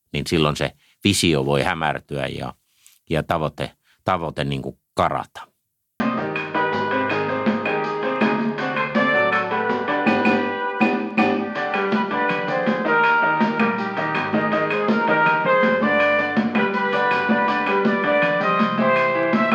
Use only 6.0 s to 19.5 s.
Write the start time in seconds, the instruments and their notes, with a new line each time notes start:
Already playing: upright bass C2
6.00 grand piano C3 C4 C5, trumpet section C5 D#5
6.17 upright bass G2, grand piano D#3 D#4 G4, high conga, maracas
6.35 high conga, high timbale, claves, maracas
6.54 grand piano D#3 D#4 G4, trumpet section G4 B4, high conga, high timbale, maracas
6.72 upright bass G#2, high conga, low timbale, maracas
6.91 grand piano C3 C4 C5, high timbale, maracas
7.09 grand piano D#3 D#4 G#4, trumpet section D#4 G#4, high conga, high timbale, claves, maracas
7.28 grand piano C3 C4 C5, high conga, maracas
7.46 high conga, high timbale, low timbale, maracas
7.65 upright bass D#2, grand piano D#3 D#4 G#4, trumpet section D#4 G4, high conga, high timbale, claves, maracas
7.84 trumpet section D#4 G#4, high conga, maracas
8.02 grand piano C3 C4 C5, high conga, high timbale, maracas
8.21 upright bass D2, grand piano C3 D#4 G#4, high conga, high timbale, low timbale, claves, maracas
8.39 high conga, maracas
8.58 grand piano C3 C4 C5, trumpet section D4 F#4, high conga, high timbale, maracas
8.76 trumpet section A4 C5, high conga, high timbale, claves, maracas
8.95 grand piano C3 C4 C5, trumpet section A4 D5, high conga, low timbale, maracas
9.13 upright bass A1, grand piano F#3 F#4 A4, high conga, maracas
9.32 trumpet section F#4 A4, high conga, high timbale, claves, maracas
9.51 grand piano A3 A4 F#5, trumpet section G4 B4, high conga, high timbale, maracas
9.69 upright bass G1, high conga, low timbale, maracas
9.88 grand piano D3 D4 D5, trumpet section G4 B4, high timbale, maracas
10.06 upright bass G1, grand piano B3 D4 G4, high conga, high timbale, claves, maracas
10.25 upright bass G1, grand piano B3 D4 G4, high conga, high timbale, claves, maracas
10.80 upright bass G1, grand piano B3 D4 G4, high conga, high timbale, claves, maracas
11.17 upright bass G1, grand piano B3 D4 G4, high conga, high timbale, claves, maracas
11.37 trumpet section D4 G4
11.55 grand piano D3 D4 D5, high conga, high timbale, maracas
11.73 grand piano G3 G4 B4, high conga, high timbale, claves, maracas
11.92 trumpet section G4 B4, high conga, maracas
12.10 upright bass D2, grand piano D3 D4 D5, trumpet section G4 B4, high conga, high timbale, maracas
12.29 high conga, low conga, high timbale, claves, maracas
12.47 grand piano D3 D5 G5, trumpet section G#4 C5, high conga, low conga, maracas
12.66 upright bass D#2, high conga, high timbale, low timbale, maracas
12.85 grand piano D#3 D#4 D#5, trumpet section G4 A#4, maracas
13.04 high conga, high timbale, claves, maracas
13.22 grand piano D#3 D#4 D#5, high conga
13.40 high conga, high timbale, maracas
13.59 upright bass A#1, grand piano G3 G4 A#4, trumpet section D#4 G4, high conga, high timbale, claves, maracas
13.78 trumpet section D#4 G4, high conga, maracas
13.96 grand piano D#3 D#4 D#5, high conga, high timbale, maracas
14.15 upright bass G#1, high conga, high timbale, low timbale, claves, maracas
14.33 grand piano D#3 D#4 D#5, trumpet section D#4 G#4, high conga, maracas
14.52 grand piano D#3 D#4 D#5, high conga, high timbale, maracas
14.70 grand piano G#3 G#4 C5, high conga, high timbale, claves, maracas
14.88 trumpet section D#4 A#4, high conga, maracas
15.07 upright bass D#2, grand piano D#3 D#4 D#5, trumpet section G4 A#4, high conga, high timbale, maracas
15.26 high conga, low conga, high timbale, claves, maracas
15.45 grand piano G#3 G#4 C5, trumpet section G#4 C5, high conga, low conga
15.62 upright bass G2, high conga, high timbale, low timbale, maracas
15.81 grand piano D3 D4 D5, trumpet section B4 D5, high conga, maracas
15.99 high conga, high timbale, claves, maracas
16.18 grand piano D3 D4 D5, high conga, maracas
16.37 high conga, high timbale, maracas
16.55 upright bass D2, grand piano G3 G4 B4, trumpet section G4 B4, high conga, high timbale, claves, maracas
16.74 trumpet section G4 B4, high conga, maracas
16.92 grand piano D3 D4 D5, high conga, high timbale, maracas
17.10 upright bass G1, high conga, high timbale, low timbale, claves, maracas
17.29 grand piano D3 D4 D5, trumpet section G4 B4, high conga, maracas
17.47 grand piano D3 D4 D5, high conga, high timbale, maracas
17.66 grand piano G3 G4 B4, high conga, high timbale, claves, maracas
17.85 trumpet section B4 D5, high conga, maracas
18.04 upright bass D2, grand piano D3 D4 D5, trumpet section B4 D5, high conga, high timbale, maracas
18.22 high conga, low conga, high timbale, claves, maracas
18.40 grand piano G3 G4, trumpet section C5 D#5, high conga, low conga, maracas
18.59 upright bass C2, high conga, high timbale, maracas
18.77 grand piano E3 E4 E5, trumpet section G4 C5, high conga, maracas
18.96 high conga, high timbale, claves, maracas
19.14 grand piano E3 E4 E5, high conga
19.33 trumpet section C5 E5, high conga, high timbale, maracas
19.51 upright bass C2, grand piano G3 G4, high conga, high timbale, claves, maracas